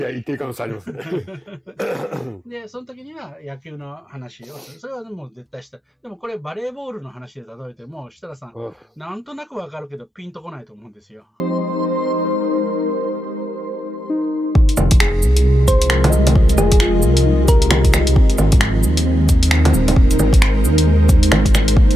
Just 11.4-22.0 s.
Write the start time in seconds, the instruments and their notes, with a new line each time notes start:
Already playing: ambient pad G#3 C4 D#4 G4 A#4 C5 D#5, synth texture C5
14.09 synth keys D#4
14.55 ambient pad F3, kick
14.68 ambient pad F4, closed hi-hat
14.77 detuned saw bass F1, low bongo, cabasa
14.87 ambient pad G#3
14.91 detuned saw bass F1, kick, closed hi-hat
15.00 synth keys G#4, finger snap
15.23 detuned saw bass C2, ambient pad D#5, cabasa
15.37 closed hi-hat
15.68 synth pluck C5, kick, closed hi-hat, cabasa
15.82 closed hi-hat
15.90 synth keys A#4, finger snap
16.04 closed hi-hat, low bongo
16.10 detuned saw bass C2, synth keys D#5, cabasa
16.27 closed hi-hat, low bongo
16.35 kick
16.49 closed hi-hat, cabasa
16.58 detuned saw bass F1, synth pluck G#4, low bongo, cabasa
16.72 detuned saw bass F1, kick, closed hi-hat
16.80 synth keys F4, finger snap
16.99 synth keys G#4, cabasa
17.03 detuned saw bass C2
17.13 synth keys A#4, closed hi-hat
17.26 synth keys D#4
17.44 detuned saw bass C2, synth keys G4, kick, closed hi-hat, cabasa
17.49 synth pluck A#4
17.62 closed hi-hat
17.71 finger snap, low bongo
17.85 kick, closed hi-hat
17.94 finger snap, low bongo, cabasa
18.07 detuned saw bass C2, closed hi-hat
18.15 ambient pad G#3, synth keys C4, kick
18.24 ambient pad D#4
18.30 ambient pad C5, closed hi-hat
18.38 detuned saw bass G#1, low bongo, cabasa
18.52 detuned saw bass G#1, kick, closed hi-hat
18.56 ambient pad A#4
18.61 finger snap
18.83 detuned saw bass D#2, cabasa
18.97 closed hi-hat
19.06 synth keys C4
19.29 kick, closed hi-hat, cabasa
19.43 closed hi-hat
19.51 finger snap
19.65 closed hi-hat, low bongo
19.74 detuned saw bass D#1, cabasa
19.88 closed hi-hat, low bongo
19.96 kick
20.11 closed hi-hat, cabasa
20.19 detuned saw bass G#1, low bongo, cabasa
20.33 detuned saw bass G#1, kick, closed hi-hat
20.42 finger snap
20.64 detuned saw bass D#2, cabasa
20.78 closed hi-hat
20.86 synth keys G#3
21.09 kick, closed hi-hat, cabasa
21.23 closed hi-hat
21.31 detuned saw bass G#1, finger snap, low bongo
21.45 kick, closed hi-hat
21.55 finger snap, low bongo, cabasa
21.68 closed hi-hat
21.76 ambient pad C#3, synth keys A#3, kick
21.91 closed hi-hat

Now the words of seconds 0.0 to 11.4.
いや、言ってる可能性ありますね。で、その時には野球の話をする。それはもう絶対した。でもこれバレーボールの話で例えても、設楽さん、なんとなくわかるけどピンとこないと思うんですよ。